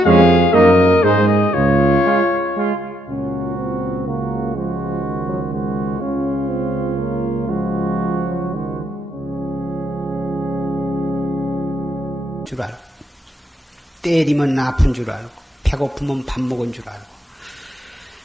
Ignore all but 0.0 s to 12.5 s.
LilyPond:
<<
  \new Staff \with { instrumentName = "Trumpet" } { \time 3/4 \key des \major \tempo 4 = 118 f''4 ees''4 c''8 ees''8 | des''2~ des''8 r8 | bes'2 bes'4 | c''2 c''4 |
des''2. | c''2 c''8 r8 | des''2.~ | des''2. | }
  \new Staff \with { instrumentName = "Flugelhorn" } { \time 3/4 \key des \major des'4 ees'4 ees'4 | r4 f'4 f'4 | ges'2 ges'4 | ges'2 ges'4 |
f'2. | ges'2 ges'8 r8 | aes'2.~ | aes'2. | }
  \new Staff \with { instrumentName = "French horn" } { \time 3/4 \key des \major aes'4 bes'4 aes'4 | f'2~ f'8 r8 | des'4 c'4 bes4 | aes4. ges8 aes4 |
des'4 c'4 bes4 | aes4. ges8 aes4 | des'2.~ | des'2. | }
  \new Staff \with { instrumentName = "Trombone" } { \clef bass \time 3/4 \key des \major aes4 bes4 aes4 | r4 aes4 aes4 | bes,2 des4 | f4 ees2 |
des2. | f2 ees8 r8 | f2.~ | f2. | }
  \new Staff \with { instrumentName = "Tuba" } { \clef bass \time 3/4 \key des \major f,4 ges,4 aes,4 | des,4 r2 | des,2.~ | des,2. |
des,2.~ | des,2~ des,8 r8 | des,2.~ | des,2. | }
>>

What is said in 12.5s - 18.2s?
줄 알고, 때리면 아픈 줄 알고, 배고프면 밥 먹은 줄 알고.